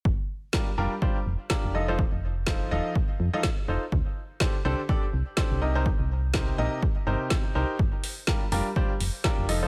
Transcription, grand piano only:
X:1
M:4/4
L:1/16
Q:"Swing 16ths" 1/4=124
K:Gm
V:1 name="Grand piano"
z4 [G,DFGB] z [G,DFGB] z [G,DFGc] z3 [DFGB]2 [F,EFAe] [F,EFAc] | z4 [F,EFAc]2 [F,EFAe]2 z3 [F,EFAe] z2 [EFAc] z | z4 [D,DGAc] z [D,DGAc] z [D,DGAd] z3 [DGAc]2 [C,EGBe] [C,EGBc] | z4 [C,EGBc]2 [C,EGBe]2 z2 [C,EGBc]4 [EGBc]2 |
z4 [G,DFGB] z [G,DFGB] z [G,DFGc] z3 [DFGB]2 [F,EFAe] [F,EFAc] |]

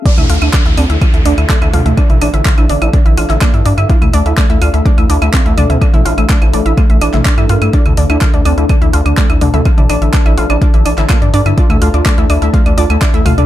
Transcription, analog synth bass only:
X:1
M:4/4
L:1/16
Q:1/4=125
K:Dm
V:1 name="Analog synth bass" clef=bass
z D,, D,, D,, z D,, D,, D,, z D,, D,, D,, z D,, D,, D,, | z A,,, A,,, A,,, z A,,, A,,, A,,, z A,,, A,,, A,,, z G,, G,, G,, | z D,, D,, D,, z D,, D,, D,, z D,, D,, D,, z D,, D,, D,, | z A,,, A,,, A,,, z A,,, A,,, A,,, z A,,, A,,, A,,, z G,, G,, G,, |
z D,, D,, D,, z D,, D,, D,, z D,, D,, D,, z D,, D,, D,, | z A,,, A,,, A,,, z A,,, A,,, A,,, z A,,, A,,, A,,, z G,, G,, G,, | z D,, D,, D,, z D,, D,, D,, z D,, D,, D,, z D,, D,, D,, |]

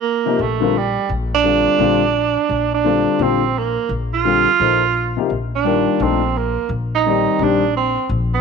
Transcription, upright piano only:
X:1
M:4/4
L:1/8
Q:"Swing" 1/4=171
K:Eblyd
V:1 name="Upright piano"
z [C,F,B,EG] z [D,G,CFB] z4 | [D,G,CFA]2 [D,G,CFA] z4 z | [D,G,CFA]2 [D,G,CFc] z4 z | [D,G,CFA] z [F,B,EAc] z2 [C,F,B,EG] z2 |
[E,G,B,FB]2 [F,A,DEA] z4 z | [E,G,CGd]2 [E,G,CDG] z4 z |]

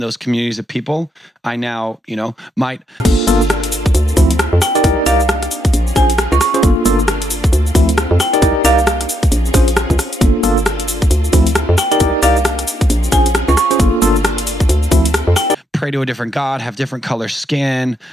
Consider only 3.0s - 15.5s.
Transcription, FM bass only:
X:1
M:4/4
L:1/16
Q:"Swing 16ths" 1/4=134
K:Gm
V:1 name="FM bass" clef=bass
G,,, z G,,,6 D,,2 D,,3 F,, z2 | C,, z C,,4 z2 B,,,2 B,,,3 _D,, z2 | G,,, z G,,,6 D,,2 D,,3 F,, z2 | C,, z C,,4 z2 B,,,2 B,,,3 _D,, z2 |
G,,, z G,,,6 D,,2 D,,3 F,, z2 | C,, z C,,4 z2 B,,,2 B,,,3 _D,, z2 | G,,, z G,,,6 D,,2 D,,3 F,, z2 |]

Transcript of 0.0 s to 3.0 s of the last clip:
those communities of people i now you know might